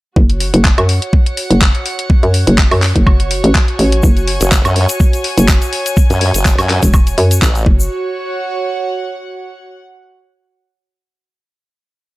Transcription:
0.16 F#1 F#4, kick
0.30 closed hi-hat
0.34 C#5
0.40 F#5, open hi-hat
0.54 F#1, closed hi-hat
0.65 kick, clap
0.78 F#2, closed hi-hat, high woodblock
0.89 open hi-hat
1.02 closed hi-hat
1.13 kick
1.26 closed hi-hat
1.37 open hi-hat
1.51 F#1, closed hi-hat
1.61 kick, clap
1.75 closed hi-hat
1.86 open hi-hat
1.99 closed hi-hat
2.10 kick
2.23 F#2, closed hi-hat
2.34 open hi-hat
2.47 F#1, closed hi-hat
2.58 kick, clap
2.71 F#2, open hi-hat, high woodblock
2.82 clap, open hi-hat
2.96 F#1, kick, closed hi-hat
3.07 kick, high woodblock
3.20 closed hi-hat
3.31 open hi-hat
3.44 A1, closed hi-hat
3.55 kick, clap
3.67 G#5, closed hi-hat
3.79 A1, open hi-hat
3.92 closed hi-hat
4.03 F#1, kick, shaker
4.17 closed hi-hat, shaker
4.28 open hi-hat
4.41 F#1, closed hi-hat, shaker
4.52 kick, clap, shaker
4.65 F#2, closed hi-hat, high woodblock, shaker
4.76 open hi-hat
4.89 closed hi-hat, shaker
5.00 kick, shaker
5.13 closed hi-hat, shaker
5.24 open hi-hat
5.38 F#1, closed hi-hat, shaker
5.48 kick, clap, shaker
5.62 closed hi-hat, shaker
5.73 open hi-hat
5.86 closed hi-hat, shaker
5.97 kick, shaker
6.10 F#2, closed hi-hat, shaker
6.21 open hi-hat
6.34 F#1, closed hi-hat, shaker
6.45 kick, clap, shaker
6.58 F#2, open hi-hat, high woodblock, shaker
6.69 clap, open hi-hat
6.83 E1, kick, closed hi-hat, shaker
6.93 kick, high woodblock, shaker
7.07 closed hi-hat, shaker
7.18 F#2, open hi-hat
7.31 closed hi-hat, shaker
7.42 A1, kick, clap, shaker
7.55 closed hi-hat, shaker
7.66 F#1 F#4, kick
7.74 C#5
7.80 shaker
8.06 F#5

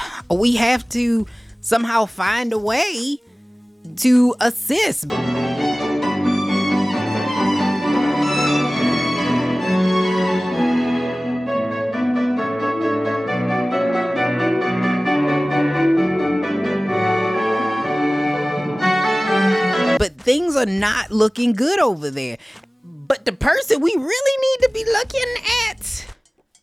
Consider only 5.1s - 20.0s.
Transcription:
Already playing: A3
5.10 E1 E2 A3 C#4 G4 A4 C#5 E5
5.23 E5
5.35 A3 G4 A4 C#5
5.47 G5
5.57 D2 A3 D4 F#4 A4 D5 F#5
5.80 A3 F#4 A4 D5
6.02 G1 G2 F#3 B3 D4 F#4 D5 B5
6.25 B3 D4 F#4 D5 D6
6.47 G1 G2 B3 D4 F#4 D5 C#6
6.70 B3 D4 F#4 D5 B5
6.92 A1 A2 C4 D4 F#4 D5 A5
7.04 A5
7.14 C4 D4 F#4 D5
7.26 C6
7.37 G1 G2 G3 B3 D4 G4 D5 B5
7.58 B3 D4 G4 D5 A5
7.81 D2 F#3 D4 F#4 D5 B5
7.93 B3 D4 B4 F#5
8.04 D4 F#4 D5
8.15 B3 D4 B4 F#5
8.25 D2 D4 F#4 D5 E6
8.36 B3 D4 B4 F#5
8.48 D4 F#4 D5 D6
8.59 B3 D4 B4 F#5
8.70 E1 E2 G#3 D4 G#4 D5 E5 C#6
8.82 B3 E4 B4 E5
8.93 G#3 G#4 D5 E5
9.04 B3 E4 B4 E5
9.14 E1 E2 G#3 D4 G#4 D5 E5 B5
9.26 B3 E4 B4 E5
9.37 G#3 G#4 D5 E5
9.48 B3 E4 B4 E5
9.59 F#1 F#2 F#3 A3 C#4 F#4 A4 C#5 A5
9.82 C#6
10.06 B5
10.28 A5
10.52 E1 E2 B3 E4 G#4 B4 E5 G#5
10.99 C#4
11.23 B3
11.46 A1 A2 A3 C#5 E5
11.70 C#5 E5
11.92 G#1 G#2 B3 B4 D5 E5
12.15 B4 D5 E5
12.37 A1 A2 C#4 A4 C#5 E5
12.60 D4 A4 C#5 E5
12.72 E4
12.82 A1 A2 D4 A4 C#5 E5
13.05 C#4 A4 C#5 E5
13.27 B1 B2 B3 F#4 D5 F#5
13.49 F#4 D5 F#5
13.71 A#1 A#2 C#4 F#4 C#5 E5 F#5
13.94 F#4 E5 F#5
14.15 B1 B2 D4 F#4 B4 D5 F#5
14.38 E4 F#4 D5 F#5
14.49 F#4
14.61 B1 B2 F#4 G#4 D5 F#5
14.83 F#4 D5 F#5
15.05 D2 D3 D4 F#4 D5 F#5
15.27 C#4 F#4 D5 F#5
15.50 D2 D3 D4 F#4 B4 D5 F#5
15.73 E4 F#4 D5 F#5
15.97 F#1 F#2 F#4 A4 D5 F#5
16.19 D4 A4 D5 F#5
16.42 G1 G2 A3 G4 B4 D5 E5
16.64 G3 B4 D5 E5
16.87 A1 A2 F#3 F#4 A4 D5 F#5
17.34 A1 A2 A3 E4 A4 C#5 G5
17.60 C#4
17.84 D2 D3 D4 F#4 A4 D5 F#5
17.93 D3
18.01 D3
18.09 D3
18.17 D3
18.25 D3
18.33 D3 B4
18.41 D3
18.49 D3
18.57 D3 A4
18.65 D3
18.73 D3
18.81 D2 F#3 F#4 F#5
19.04 A3 A4 A5
19.27 G3 G4 A4 G5
19.49 F#3 F#4 F#5
19.72 E2 E3 E4 C#5 E5
19.84 E3 E4 E5

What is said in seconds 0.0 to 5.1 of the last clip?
we have to somehow find a way to assist.